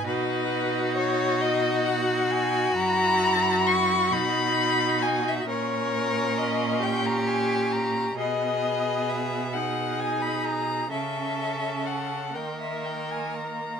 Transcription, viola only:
\new Staff \with { instrumentName = "Viola" } { \time 6/8 \key gis \minor \tempo 4. = 44 dis'2. | e'4. dis'4. | cis'2. | b4. dis'4. |
cis'4. ais4. | }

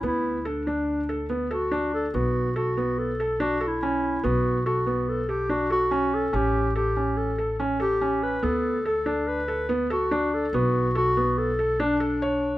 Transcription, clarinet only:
\new Staff \with { instrumentName = "Clarinet" } { \time 5/4 \key b \minor \tempo 4 = 143 e'4 d'2 r8 fis'4 a'8 | fis'4 fis'4 a'4 \tuplet 3/2 { fis'4 e'8~ } e'4 | fis'4 fis'4 a'8 g'8 fis'8 fis'4 a'8 | g'4 g'4 a'4 r8 g'4 b'8 |
a'4 a'4 b'4 r8 fis'4 a'8 | fis'4 fis'4 a'4 d'2 | }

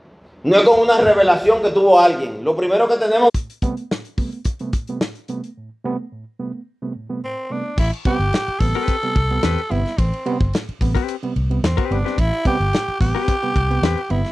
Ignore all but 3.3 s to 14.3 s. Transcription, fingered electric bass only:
\new Staff \with { instrumentName = "Fingered electric bass" } { \clef bass \time 4/4 \key a \minor \tempo 4 = 109 r1 | r1 | a,,16 r8 g,,16 r8 a,,16 r8. c,8 e,16 r16 g,,16 r16 | a,,16 r8 g,,16 r8 a,,16 r8. c,8 e,16 r16 g,,16 r16 |
a,,16 r8 g,,16 r8 a,,16 r8. c,8 e,16 r16 g,,16 r16 | }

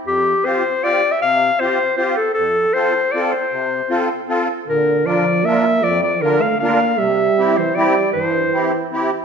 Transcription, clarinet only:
\new Staff \with { instrumentName = "Clarinet" } { \time 3/4 \key f \major \tempo 4 = 156 g'4 c''4 d''8. e''16 | f''4 c''4 c''8 a'8 | a'4 c''4 d''8 c''8~ | c''2 r4 |
bes'4 d''4 e''4 | d''8 d''8 bes'8 f''8 f''4 | e''4. c''8 d''4 | c''2 r4 | }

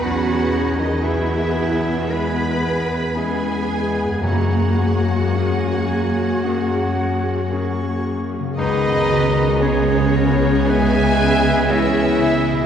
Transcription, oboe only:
\new Staff \with { instrumentName = "Oboe" } { \time 4/4 \key cis \dorian \tempo 4 = 56 gis''4 gis''4 gis''4 gis''4 | gis''2.~ gis''8 r8 | dis''4 cis''4 gis''4 e''4 | }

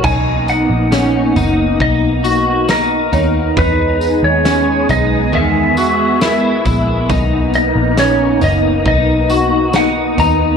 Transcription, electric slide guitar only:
\new Staff \with { instrumentName = "Electric slide guitar" } { \time 4/4 \key b \major \tempo 4 = 68 gis''8 fis''4. dis''4 ais'4 | b'8. cis''8. dis''8 e''4. r8 | r8 dis''8 cis''8 dis''8 dis''4 fis''8 ais''8 | }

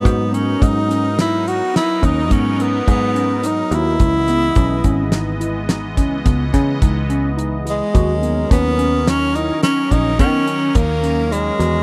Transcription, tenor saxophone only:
\new Staff \with { instrumentName = "Tenor saxophone" } { \time 7/4 \key gis \minor \tempo 4 = 106 b8 cis'8 dis'4 e'8 fis'8 e'8 dis'8 cis'8 b8 b4 dis'8 e'8~ | e'2~ e'8 r1 gis8~ | gis4 b4 cis'8 dis'8 cis'8 dis'8 cis'4 ais4 gis4 | }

